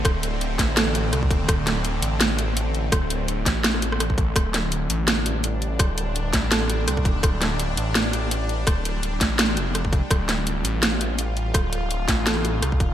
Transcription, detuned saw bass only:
X:1
M:4/4
L:1/8
Q:"Swing 16ths" 1/4=167
K:Dm
V:1 name="Detuned saw bass" clef=bass
D,,,3 A,,,3 C,, _E,,, | D,,,3 A,,,4- A,,, | D,,,3 A,,,4 A,,, | D,,,3 A,,,4- A,,, |
D,,,3 A,,,3 C,, _E,,, | D,,,3 A,,,4- A,,, | D,,,3 A,,,2 F,,,2 z | D,,,3 A,,,4- A,,, |
D,,,3 A,,,3 C,, _E,,, |]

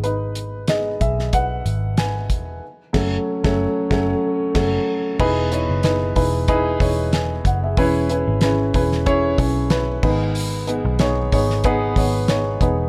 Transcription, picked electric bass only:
X:1
M:4/4
L:1/16
Q:"Swing 16ths" 1/4=93
K:E
V:1 name="Picked electric bass" clef=bass
G,,,6 B,,,4 G,,,4 E,,,2 | z2 F,,,2 z F,,,2 z F,,,2 z2 F,,,2 z2 | E,,,3 F,,,3 E,,,4 E,,,4 F,,,2 | E,,,3 G,,,3 E,,,4 B,,,4 G,,,2- |
G,,,3 B,,,3 G,,,4 G,,,4 E,,,2 |]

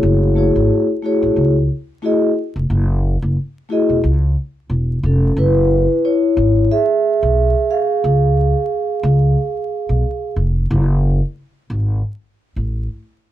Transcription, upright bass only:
X:1
M:4/4
L:1/16
Q:"Swing 16ths" 1/4=90
K:F#dor
V:1 name="Upright bass" clef=bass
F,,,3 G,,, z3 A,,, C,,2 z4 z ^E,,, | F,,,3 F,,, z3 E,,, C,,2 z2 E,,,2 ^E,,,2 | F,,,3 z3 G,,,2 z3 B,,,2 z3 | C,,3 z3 C,,2 z3 B,,, z2 ^E,,,2 |
F,,,3 z3 G,,,2 z3 A,,,2 z3 |]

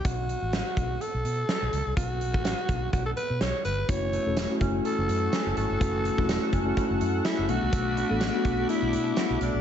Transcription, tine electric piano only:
X:1
M:4/4
L:1/16
Q:"Swing 16ths" 1/4=125
K:Bm
V:1 name="Tine electric piano"
z16 | z16 | [A,CEF]2 z [A,CEA]2 [A,CEF]6- [A,CEF] z4 | [A,CEF]2 z [A,CEF]3 z [A,CEF]6- [A,CEF] [A,B,DF]2- |
[A,B,DF]2 z [A,B,DA]2 [A,B,DF]6- [A,B,DF] z4 |]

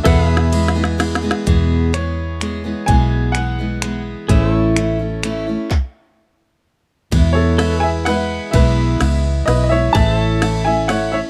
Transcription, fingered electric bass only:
X:1
M:3/4
L:1/8
Q:1/4=127
K:E
V:1 name="Fingered electric bass" clef=bass
E,,6 | E,,6 | B,,,6 | A,,,6 |
z6 | E,,6 | B,,,2 C,,2 B,,,2 | A,,,6 |]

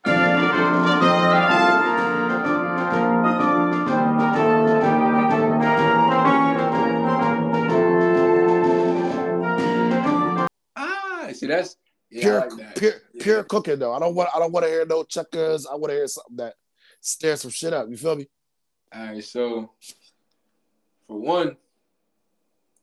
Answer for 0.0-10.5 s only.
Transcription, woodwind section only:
X:1
M:6/8
L:1/8
Q:3/8=126
K:Bb
V:1 name="Woodwind section"
d2 B A2 B | c2 [Gd] [Af]2 B- | B2 c d2 c | B2 e d3 |
c2 B A3 | G2 G A2 B- | B2 c ^c2 =c | B2 c B2 B |
A6- | A2 G A2 B- | B2 c d2 c |]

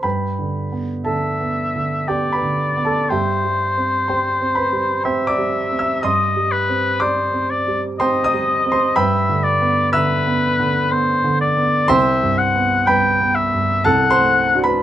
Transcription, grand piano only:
X:1
M:3/4
L:1/16
Q:1/4=61
K:G
V:1 name="Grand piano"
[Bgb]4 [Aa]4 [Gdg] [Bb]2 [Aa] | [Geg]4 [cgc']2 [Bb]2 [cgc'] [dd']2 [ee'] | [_ec'_e']4 [dd']4 [cgc'] [ee']2 [cc'] | [Bgb]4 [ee']2 z6 |
[cgc']4 [Bgb]4 [Afa] [cc']2 [Bb] |]
V:2 name="Grand piano" clef=bass
(3G,,2 D,2 B,2 (3D,2 B,2 D,2 (3B,2 D,2 B,2 | (3G,,2 G,2 C2 (3G,2 C2 G,2 (3C2 G,2 C2 | (3G,,2 G,2 C2 (3G,2 C2 G,2 (3C2 G,2 C2 | (3G,,2 D,2 B,2 (3D,2 B,2 D,2 (3B,2 D,2 B,2 |
(3C,,2 G,,2 B,2 (3G,,2 B,2 G,,2 (3C,,2 A,2 [DF]2 |]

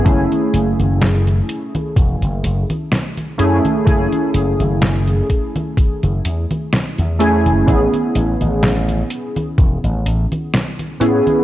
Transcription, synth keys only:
X:1
M:4/4
L:1/8
Q:"Swing 16ths" 1/4=63
K:F#m
V:1 name="Synth keys"
[A,CEG]6- [A,CEG] [A,CEG] | [A,CEG]6- [A,CEG] [A,CEG] | [B,CEG]6- [B,CEG] [B,CEG] |]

